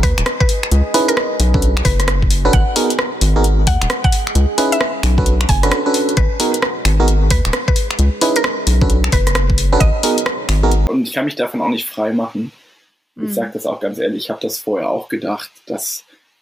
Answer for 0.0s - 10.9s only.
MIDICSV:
0, 0, Header, 1, 6, 480
1, 0, Start_track
1, 0, Key_signature, 5, "minor"
1, 0, Tempo, 454545
1, 756, Time_signature, 4, 2, 24, 8
1, 11479, End_track
2, 0, Start_track
2, 0, Title_t, "Synth pluck"
2, 0, Program_c, 0, 84
2, 34, Note_on_c, 0, 71, 92
2, 253, Note_off_c, 0, 71, 0
2, 426, Note_on_c, 0, 71, 92
2, 629, Note_off_c, 0, 71, 0
2, 1145, Note_on_c, 0, 70, 92
2, 1415, Note_off_c, 0, 70, 0
2, 1952, Note_on_c, 0, 71, 91
2, 2172, Note_off_c, 0, 71, 0
2, 2674, Note_on_c, 0, 78, 90
2, 2965, Note_off_c, 0, 78, 0
2, 3877, Note_on_c, 0, 78, 94
2, 4094, Note_off_c, 0, 78, 0
2, 4269, Note_on_c, 0, 78, 94
2, 4470, Note_off_c, 0, 78, 0
2, 4987, Note_on_c, 0, 76, 89
2, 5256, Note_off_c, 0, 76, 0
2, 5797, Note_on_c, 0, 80, 93
2, 6014, Note_off_c, 0, 80, 0
2, 6516, Note_on_c, 0, 71, 92
2, 6806, Note_off_c, 0, 71, 0
2, 7716, Note_on_c, 0, 71, 91
2, 7934, Note_off_c, 0, 71, 0
2, 8109, Note_on_c, 0, 71, 91
2, 8310, Note_off_c, 0, 71, 0
2, 8831, Note_on_c, 0, 70, 94
2, 9098, Note_off_c, 0, 70, 0
2, 9637, Note_on_c, 0, 71, 97
2, 9854, Note_off_c, 0, 71, 0
2, 10353, Note_on_c, 0, 75, 93
2, 10644, Note_off_c, 0, 75, 0
2, 11479, End_track
3, 0, Start_track
3, 0, Title_t, "Ambient pad"
3, 0, Program_c, 1, 92
3, 0, Note_on_c, 1, 68, 68
3, 0, Note_on_c, 1, 75, 81
3, 0, Note_on_c, 1, 82, 74
3, 516, Note_on_c, 1, 61, 83
3, 925, Note_off_c, 1, 82, 0
3, 1475, Note_on_c, 1, 59, 70
3, 1476, Note_off_c, 1, 75, 0
3, 1570, Note_on_c, 1, 66, 79
3, 1954, Note_off_c, 1, 68, 0
3, 1956, Note_off_c, 1, 61, 0
3, 2032, Note_on_c, 1, 73, 67
3, 2677, Note_on_c, 1, 68, 79
3, 2807, Note_on_c, 1, 82, 76
3, 2837, Note_on_c, 1, 75, 78
3, 3361, Note_off_c, 1, 59, 0
3, 3361, Note_off_c, 1, 66, 0
3, 3361, Note_off_c, 1, 73, 0
3, 4358, Note_on_c, 1, 61, 71
3, 4767, Note_off_c, 1, 82, 0
3, 5313, Note_on_c, 1, 59, 87
3, 5315, Note_off_c, 1, 75, 0
3, 5650, Note_on_c, 1, 66, 77
3, 5796, Note_off_c, 1, 68, 0
3, 5797, Note_off_c, 1, 61, 0
3, 5851, Note_on_c, 1, 73, 68
3, 6513, Note_on_c, 1, 68, 75
3, 6992, Note_on_c, 1, 75, 78
3, 7200, Note_off_c, 1, 59, 0
3, 7202, Note_off_c, 1, 66, 0
3, 7203, Note_off_c, 1, 73, 0
3, 7214, Note_on_c, 1, 82, 74
3, 8196, Note_on_c, 1, 61, 73
3, 8606, Note_off_c, 1, 82, 0
3, 9154, Note_on_c, 1, 59, 73
3, 9156, Note_off_c, 1, 75, 0
3, 9524, Note_on_c, 1, 73, 76
3, 9577, Note_on_c, 1, 66, 89
3, 9635, Note_off_c, 1, 68, 0
3, 9636, Note_off_c, 1, 61, 0
3, 10358, Note_on_c, 1, 68, 82
3, 10823, Note_on_c, 1, 75, 76
3, 10995, Note_off_c, 1, 59, 0
3, 11041, Note_off_c, 1, 73, 0
3, 11042, Note_off_c, 1, 66, 0
3, 11119, Note_on_c, 1, 82, 71
3, 11479, Note_off_c, 1, 68, 0
3, 11479, Note_off_c, 1, 75, 0
3, 11479, Note_off_c, 1, 82, 0
3, 11479, End_track
4, 0, Start_track
4, 0, Title_t, "FM electric piano"
4, 0, Program_c, 2, 5
4, 995, Note_on_c, 2, 61, 89
4, 995, Note_on_c, 2, 63, 81
4, 995, Note_on_c, 2, 64, 81
4, 995, Note_on_c, 2, 68, 81
4, 995, Note_on_c, 2, 71, 102
4, 1194, Note_off_c, 2, 61, 0
4, 1194, Note_off_c, 2, 63, 0
4, 1194, Note_off_c, 2, 64, 0
4, 1194, Note_off_c, 2, 68, 0
4, 1194, Note_off_c, 2, 71, 0
4, 1628, Note_on_c, 2, 61, 73
4, 1628, Note_on_c, 2, 66, 64
4, 1629, Note_on_c, 2, 62, 66
4, 1629, Note_on_c, 2, 69, 63
4, 1629, Note_on_c, 2, 71, 79
4, 1795, Note_off_c, 2, 61, 0
4, 1795, Note_off_c, 2, 62, 0
4, 1795, Note_off_c, 2, 66, 0
4, 1795, Note_off_c, 2, 69, 0
4, 1795, Note_off_c, 2, 71, 0
4, 2588, Note_on_c, 2, 61, 98
4, 2588, Note_on_c, 2, 62, 88
4, 2588, Note_on_c, 2, 66, 88
4, 2588, Note_on_c, 2, 69, 91
4, 2588, Note_on_c, 2, 71, 106
4, 2665, Note_off_c, 2, 61, 0
4, 2665, Note_off_c, 2, 62, 0
4, 2665, Note_off_c, 2, 66, 0
4, 2665, Note_off_c, 2, 69, 0
4, 2665, Note_off_c, 2, 71, 0
4, 2914, Note_on_c, 2, 59, 77
4, 2914, Note_on_c, 2, 66, 70
4, 2914, Note_on_c, 2, 68, 69
4, 2915, Note_on_c, 2, 63, 70
4, 2915, Note_on_c, 2, 70, 85
4, 3060, Note_off_c, 2, 59, 0
4, 3060, Note_off_c, 2, 66, 0
4, 3061, Note_off_c, 2, 63, 0
4, 3061, Note_off_c, 2, 68, 0
4, 3061, Note_off_c, 2, 70, 0
4, 3548, Note_on_c, 2, 59, 78
4, 3548, Note_on_c, 2, 63, 75
4, 3548, Note_on_c, 2, 66, 74
4, 3548, Note_on_c, 2, 68, 74
4, 3548, Note_on_c, 2, 70, 91
4, 3631, Note_off_c, 2, 59, 0
4, 3631, Note_off_c, 2, 63, 0
4, 3631, Note_off_c, 2, 66, 0
4, 3631, Note_off_c, 2, 68, 0
4, 3631, Note_off_c, 2, 70, 0
4, 4835, Note_on_c, 2, 68, 81
4, 4836, Note_on_c, 2, 61, 90
4, 4836, Note_on_c, 2, 63, 79
4, 4836, Note_on_c, 2, 64, 78
4, 4836, Note_on_c, 2, 71, 99
4, 5034, Note_off_c, 2, 61, 0
4, 5034, Note_off_c, 2, 63, 0
4, 5034, Note_off_c, 2, 64, 0
4, 5034, Note_off_c, 2, 68, 0
4, 5034, Note_off_c, 2, 71, 0
4, 5469, Note_on_c, 2, 61, 71
4, 5469, Note_on_c, 2, 62, 65
4, 5469, Note_on_c, 2, 66, 65
4, 5469, Note_on_c, 2, 69, 66
4, 5469, Note_on_c, 2, 71, 79
4, 5635, Note_off_c, 2, 61, 0
4, 5635, Note_off_c, 2, 62, 0
4, 5635, Note_off_c, 2, 66, 0
4, 5635, Note_off_c, 2, 69, 0
4, 5635, Note_off_c, 2, 71, 0
4, 5948, Note_on_c, 2, 61, 88
4, 5948, Note_on_c, 2, 71, 96
4, 5949, Note_on_c, 2, 62, 82
4, 5949, Note_on_c, 2, 66, 78
4, 5949, Note_on_c, 2, 69, 82
4, 6115, Note_off_c, 2, 61, 0
4, 6115, Note_off_c, 2, 62, 0
4, 6115, Note_off_c, 2, 66, 0
4, 6115, Note_off_c, 2, 69, 0
4, 6115, Note_off_c, 2, 71, 0
4, 6189, Note_on_c, 2, 61, 80
4, 6189, Note_on_c, 2, 62, 77
4, 6189, Note_on_c, 2, 66, 74
4, 6189, Note_on_c, 2, 69, 76
4, 6189, Note_on_c, 2, 71, 92
4, 6505, Note_off_c, 2, 61, 0
4, 6505, Note_off_c, 2, 62, 0
4, 6505, Note_off_c, 2, 66, 0
4, 6505, Note_off_c, 2, 69, 0
4, 6505, Note_off_c, 2, 71, 0
4, 6756, Note_on_c, 2, 59, 79
4, 6756, Note_on_c, 2, 63, 73
4, 6756, Note_on_c, 2, 66, 70
4, 6756, Note_on_c, 2, 68, 73
4, 6756, Note_on_c, 2, 70, 83
4, 6901, Note_off_c, 2, 59, 0
4, 6901, Note_off_c, 2, 63, 0
4, 6901, Note_off_c, 2, 66, 0
4, 6901, Note_off_c, 2, 68, 0
4, 6901, Note_off_c, 2, 70, 0
4, 7389, Note_on_c, 2, 70, 89
4, 7390, Note_on_c, 2, 59, 79
4, 7390, Note_on_c, 2, 63, 72
4, 7390, Note_on_c, 2, 66, 73
4, 7390, Note_on_c, 2, 68, 70
4, 7471, Note_off_c, 2, 70, 0
4, 7472, Note_off_c, 2, 59, 0
4, 7472, Note_off_c, 2, 63, 0
4, 7472, Note_off_c, 2, 66, 0
4, 7472, Note_off_c, 2, 68, 0
4, 8675, Note_on_c, 2, 61, 88
4, 8675, Note_on_c, 2, 63, 80
4, 8675, Note_on_c, 2, 64, 85
4, 8675, Note_on_c, 2, 68, 82
4, 8676, Note_on_c, 2, 71, 97
4, 8874, Note_off_c, 2, 61, 0
4, 8874, Note_off_c, 2, 63, 0
4, 8874, Note_off_c, 2, 64, 0
4, 8874, Note_off_c, 2, 68, 0
4, 8874, Note_off_c, 2, 71, 0
4, 9309, Note_on_c, 2, 61, 73
4, 9309, Note_on_c, 2, 62, 68
4, 9309, Note_on_c, 2, 66, 67
4, 9309, Note_on_c, 2, 69, 65
4, 9309, Note_on_c, 2, 71, 81
4, 9475, Note_off_c, 2, 61, 0
4, 9475, Note_off_c, 2, 62, 0
4, 9475, Note_off_c, 2, 66, 0
4, 9475, Note_off_c, 2, 69, 0
4, 9475, Note_off_c, 2, 71, 0
4, 10269, Note_on_c, 2, 61, 103
4, 10269, Note_on_c, 2, 62, 89
4, 10269, Note_on_c, 2, 66, 88
4, 10269, Note_on_c, 2, 69, 92
4, 10269, Note_on_c, 2, 71, 109
4, 10345, Note_off_c, 2, 61, 0
4, 10345, Note_off_c, 2, 62, 0
4, 10345, Note_off_c, 2, 66, 0
4, 10345, Note_off_c, 2, 69, 0
4, 10345, Note_off_c, 2, 71, 0
4, 10596, Note_on_c, 2, 59, 76
4, 10596, Note_on_c, 2, 63, 72
4, 10596, Note_on_c, 2, 66, 69
4, 10596, Note_on_c, 2, 68, 71
4, 10596, Note_on_c, 2, 70, 87
4, 10741, Note_off_c, 2, 59, 0
4, 10741, Note_off_c, 2, 63, 0
4, 10741, Note_off_c, 2, 66, 0
4, 10741, Note_off_c, 2, 68, 0
4, 10741, Note_off_c, 2, 70, 0
4, 11228, Note_on_c, 2, 59, 80
4, 11228, Note_on_c, 2, 63, 75
4, 11228, Note_on_c, 2, 66, 75
4, 11228, Note_on_c, 2, 68, 75
4, 11228, Note_on_c, 2, 70, 90
4, 11311, Note_off_c, 2, 59, 0
4, 11311, Note_off_c, 2, 63, 0
4, 11311, Note_off_c, 2, 66, 0
4, 11311, Note_off_c, 2, 68, 0
4, 11311, Note_off_c, 2, 70, 0
4, 11479, End_track
5, 0, Start_track
5, 0, Title_t, "Analog synth bass"
5, 0, Program_c, 3, 38
5, 35, Note_on_c, 3, 39, 85
5, 146, Note_off_c, 3, 39, 0
5, 188, Note_on_c, 3, 27, 83
5, 251, Note_off_c, 3, 27, 0
5, 754, Note_on_c, 3, 37, 96
5, 865, Note_off_c, 3, 37, 0
5, 1475, Note_on_c, 3, 35, 91
5, 1916, Note_off_c, 3, 35, 0
5, 1955, Note_on_c, 3, 30, 88
5, 2636, Note_off_c, 3, 30, 0
5, 2675, Note_on_c, 3, 32, 95
5, 2786, Note_off_c, 3, 32, 0
5, 3394, Note_on_c, 3, 32, 93
5, 3876, Note_on_c, 3, 39, 87
5, 3892, Note_off_c, 3, 32, 0
5, 3986, Note_off_c, 3, 39, 0
5, 4029, Note_on_c, 3, 27, 83
5, 4091, Note_off_c, 3, 27, 0
5, 4595, Note_on_c, 3, 37, 97
5, 4705, Note_off_c, 3, 37, 0
5, 5314, Note_on_c, 3, 35, 90
5, 5756, Note_off_c, 3, 35, 0
5, 5797, Note_on_c, 3, 30, 87
5, 6036, Note_off_c, 3, 30, 0
5, 6516, Note_on_c, 3, 32, 94
5, 6626, Note_off_c, 3, 32, 0
5, 7233, Note_on_c, 3, 32, 88
5, 7716, Note_on_c, 3, 39, 86
5, 7732, Note_off_c, 3, 32, 0
5, 7826, Note_off_c, 3, 39, 0
5, 7869, Note_on_c, 3, 27, 84
5, 7931, Note_off_c, 3, 27, 0
5, 8435, Note_on_c, 3, 37, 95
5, 8546, Note_off_c, 3, 37, 0
5, 9155, Note_on_c, 3, 35, 89
5, 9596, Note_off_c, 3, 35, 0
5, 9635, Note_on_c, 3, 30, 88
5, 10317, Note_off_c, 3, 30, 0
5, 10355, Note_on_c, 3, 32, 97
5, 10466, Note_off_c, 3, 32, 0
5, 11075, Note_on_c, 3, 32, 91
5, 11479, Note_off_c, 3, 32, 0
5, 11479, End_track
6, 0, Start_track
6, 0, Title_t, "Drums"
6, 35, Note_on_c, 9, 46, 89
6, 36, Note_on_c, 9, 36, 99
6, 141, Note_off_c, 9, 36, 0
6, 141, Note_off_c, 9, 46, 0
6, 188, Note_on_c, 9, 26, 57
6, 188, Note_on_c, 9, 42, 62
6, 275, Note_off_c, 9, 42, 0
6, 275, Note_on_c, 9, 37, 106
6, 275, Note_on_c, 9, 42, 60
6, 294, Note_off_c, 9, 26, 0
6, 381, Note_off_c, 9, 37, 0
6, 381, Note_off_c, 9, 42, 0
6, 429, Note_on_c, 9, 36, 103
6, 516, Note_on_c, 9, 46, 83
6, 534, Note_off_c, 9, 36, 0
6, 622, Note_off_c, 9, 46, 0
6, 668, Note_on_c, 9, 26, 50
6, 755, Note_on_c, 9, 42, 62
6, 774, Note_off_c, 9, 26, 0
6, 861, Note_off_c, 9, 42, 0
6, 995, Note_on_c, 9, 46, 97
6, 1101, Note_off_c, 9, 46, 0
6, 1149, Note_on_c, 9, 42, 62
6, 1235, Note_on_c, 9, 37, 106
6, 1255, Note_off_c, 9, 42, 0
6, 1341, Note_off_c, 9, 37, 0
6, 1474, Note_on_c, 9, 46, 85
6, 1580, Note_off_c, 9, 46, 0
6, 1629, Note_on_c, 9, 36, 94
6, 1713, Note_on_c, 9, 42, 59
6, 1734, Note_off_c, 9, 36, 0
6, 1819, Note_off_c, 9, 42, 0
6, 1867, Note_on_c, 9, 26, 60
6, 1954, Note_on_c, 9, 46, 100
6, 1956, Note_on_c, 9, 36, 96
6, 1973, Note_off_c, 9, 26, 0
6, 2060, Note_off_c, 9, 46, 0
6, 2061, Note_off_c, 9, 36, 0
6, 2108, Note_on_c, 9, 37, 55
6, 2108, Note_on_c, 9, 42, 64
6, 2194, Note_off_c, 9, 37, 0
6, 2194, Note_off_c, 9, 42, 0
6, 2194, Note_on_c, 9, 37, 109
6, 2194, Note_on_c, 9, 42, 65
6, 2300, Note_off_c, 9, 37, 0
6, 2300, Note_off_c, 9, 42, 0
6, 2349, Note_on_c, 9, 36, 57
6, 2434, Note_on_c, 9, 46, 86
6, 2455, Note_off_c, 9, 36, 0
6, 2540, Note_off_c, 9, 46, 0
6, 2673, Note_on_c, 9, 42, 63
6, 2675, Note_on_c, 9, 36, 105
6, 2779, Note_off_c, 9, 42, 0
6, 2781, Note_off_c, 9, 36, 0
6, 2914, Note_on_c, 9, 46, 103
6, 3019, Note_off_c, 9, 46, 0
6, 3067, Note_on_c, 9, 42, 64
6, 3154, Note_on_c, 9, 37, 104
6, 3172, Note_off_c, 9, 42, 0
6, 3259, Note_off_c, 9, 37, 0
6, 3393, Note_on_c, 9, 46, 88
6, 3499, Note_off_c, 9, 46, 0
6, 3635, Note_on_c, 9, 42, 62
6, 3741, Note_off_c, 9, 42, 0
6, 3874, Note_on_c, 9, 46, 101
6, 3876, Note_on_c, 9, 36, 95
6, 3980, Note_off_c, 9, 46, 0
6, 3981, Note_off_c, 9, 36, 0
6, 4029, Note_on_c, 9, 26, 59
6, 4029, Note_on_c, 9, 42, 63
6, 4117, Note_off_c, 9, 42, 0
6, 4117, Note_on_c, 9, 37, 106
6, 4117, Note_on_c, 9, 42, 66
6, 4134, Note_off_c, 9, 26, 0
6, 4223, Note_off_c, 9, 37, 0
6, 4223, Note_off_c, 9, 42, 0
6, 4269, Note_on_c, 9, 36, 100
6, 4355, Note_on_c, 9, 46, 89
6, 4375, Note_off_c, 9, 36, 0
6, 4461, Note_off_c, 9, 46, 0
6, 4510, Note_on_c, 9, 26, 52
6, 4597, Note_on_c, 9, 42, 63
6, 4615, Note_off_c, 9, 26, 0
6, 4702, Note_off_c, 9, 42, 0
6, 4836, Note_on_c, 9, 46, 104
6, 4941, Note_off_c, 9, 46, 0
6, 4989, Note_on_c, 9, 42, 63
6, 5075, Note_on_c, 9, 37, 104
6, 5094, Note_off_c, 9, 42, 0
6, 5181, Note_off_c, 9, 37, 0
6, 5315, Note_on_c, 9, 26, 54
6, 5315, Note_on_c, 9, 46, 93
6, 5420, Note_off_c, 9, 26, 0
6, 5420, Note_off_c, 9, 46, 0
6, 5469, Note_on_c, 9, 36, 96
6, 5556, Note_on_c, 9, 42, 62
6, 5575, Note_off_c, 9, 36, 0
6, 5661, Note_off_c, 9, 42, 0
6, 5710, Note_on_c, 9, 26, 64
6, 5795, Note_on_c, 9, 46, 103
6, 5796, Note_on_c, 9, 36, 94
6, 5816, Note_off_c, 9, 26, 0
6, 5900, Note_off_c, 9, 46, 0
6, 5902, Note_off_c, 9, 36, 0
6, 5948, Note_on_c, 9, 37, 54
6, 5948, Note_on_c, 9, 42, 63
6, 6035, Note_off_c, 9, 37, 0
6, 6035, Note_off_c, 9, 42, 0
6, 6035, Note_on_c, 9, 37, 109
6, 6035, Note_on_c, 9, 42, 64
6, 6141, Note_off_c, 9, 37, 0
6, 6141, Note_off_c, 9, 42, 0
6, 6275, Note_on_c, 9, 46, 88
6, 6380, Note_off_c, 9, 46, 0
6, 6428, Note_on_c, 9, 42, 35
6, 6515, Note_off_c, 9, 42, 0
6, 6515, Note_on_c, 9, 42, 61
6, 6516, Note_on_c, 9, 36, 116
6, 6620, Note_off_c, 9, 42, 0
6, 6622, Note_off_c, 9, 36, 0
6, 6755, Note_on_c, 9, 46, 106
6, 6860, Note_off_c, 9, 46, 0
6, 6908, Note_on_c, 9, 42, 62
6, 6995, Note_on_c, 9, 37, 107
6, 7013, Note_off_c, 9, 42, 0
6, 7101, Note_off_c, 9, 37, 0
6, 7235, Note_on_c, 9, 26, 55
6, 7235, Note_on_c, 9, 46, 90
6, 7340, Note_off_c, 9, 26, 0
6, 7340, Note_off_c, 9, 46, 0
6, 7475, Note_on_c, 9, 42, 60
6, 7580, Note_off_c, 9, 42, 0
6, 7714, Note_on_c, 9, 46, 106
6, 7716, Note_on_c, 9, 36, 99
6, 7819, Note_off_c, 9, 46, 0
6, 7821, Note_off_c, 9, 36, 0
6, 7868, Note_on_c, 9, 26, 64
6, 7868, Note_on_c, 9, 42, 62
6, 7954, Note_off_c, 9, 42, 0
6, 7954, Note_on_c, 9, 37, 113
6, 7954, Note_on_c, 9, 42, 61
6, 7973, Note_off_c, 9, 26, 0
6, 8059, Note_off_c, 9, 37, 0
6, 8059, Note_off_c, 9, 42, 0
6, 8109, Note_on_c, 9, 36, 105
6, 8194, Note_on_c, 9, 46, 92
6, 8215, Note_off_c, 9, 36, 0
6, 8299, Note_off_c, 9, 46, 0
6, 8348, Note_on_c, 9, 26, 54
6, 8434, Note_on_c, 9, 42, 61
6, 8454, Note_off_c, 9, 26, 0
6, 8540, Note_off_c, 9, 42, 0
6, 8674, Note_on_c, 9, 46, 101
6, 8780, Note_off_c, 9, 46, 0
6, 8826, Note_on_c, 9, 42, 59
6, 8913, Note_on_c, 9, 37, 111
6, 8932, Note_off_c, 9, 42, 0
6, 9019, Note_off_c, 9, 37, 0
6, 9154, Note_on_c, 9, 46, 87
6, 9259, Note_off_c, 9, 46, 0
6, 9309, Note_on_c, 9, 36, 108
6, 9395, Note_on_c, 9, 42, 58
6, 9414, Note_off_c, 9, 36, 0
6, 9500, Note_off_c, 9, 42, 0
6, 9548, Note_on_c, 9, 26, 65
6, 9634, Note_on_c, 9, 46, 105
6, 9635, Note_on_c, 9, 36, 100
6, 9653, Note_off_c, 9, 26, 0
6, 9740, Note_off_c, 9, 46, 0
6, 9741, Note_off_c, 9, 36, 0
6, 9788, Note_on_c, 9, 37, 59
6, 9788, Note_on_c, 9, 42, 62
6, 9875, Note_off_c, 9, 37, 0
6, 9875, Note_off_c, 9, 42, 0
6, 9875, Note_on_c, 9, 37, 118
6, 9875, Note_on_c, 9, 42, 60
6, 9980, Note_off_c, 9, 37, 0
6, 9980, Note_off_c, 9, 42, 0
6, 10029, Note_on_c, 9, 36, 64
6, 10115, Note_on_c, 9, 46, 89
6, 10134, Note_off_c, 9, 36, 0
6, 10221, Note_off_c, 9, 46, 0
6, 10355, Note_on_c, 9, 36, 118
6, 10355, Note_on_c, 9, 42, 60
6, 10461, Note_off_c, 9, 36, 0
6, 10461, Note_off_c, 9, 42, 0
6, 10595, Note_on_c, 9, 46, 99
6, 10700, Note_off_c, 9, 46, 0
6, 10748, Note_on_c, 9, 42, 60
6, 10835, Note_on_c, 9, 37, 116
6, 10854, Note_off_c, 9, 42, 0
6, 10940, Note_off_c, 9, 37, 0
6, 11075, Note_on_c, 9, 26, 56
6, 11075, Note_on_c, 9, 46, 86
6, 11180, Note_off_c, 9, 26, 0
6, 11180, Note_off_c, 9, 46, 0
6, 11315, Note_on_c, 9, 42, 58
6, 11421, Note_off_c, 9, 42, 0
6, 11479, End_track
0, 0, End_of_file